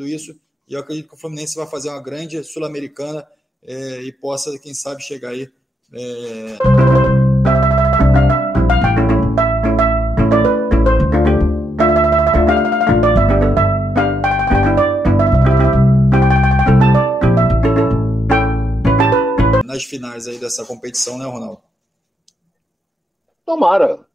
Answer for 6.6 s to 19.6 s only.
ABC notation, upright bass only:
X:1
M:4/4
L:1/16
Q:1/4=111
K:C
V:1 name="Upright bass" clef=bass
C,,3 C,,6- C,, C,,2 z2 _B,,,2 | A,,,3 A,,,6- A,,, A,,,2 z2 A,,,2 | D,,3 D,,6- D,, D,,2 z2 A,,,2 | G,,,3 G,,,6- G,,, G,,,2 z2 G,,,2 |
C,,3 C,,6- C,, C,,2 z2 _B,,,2 | A,,,3 A,,,6- A,,, A,,,2 z2 A,,,2 |]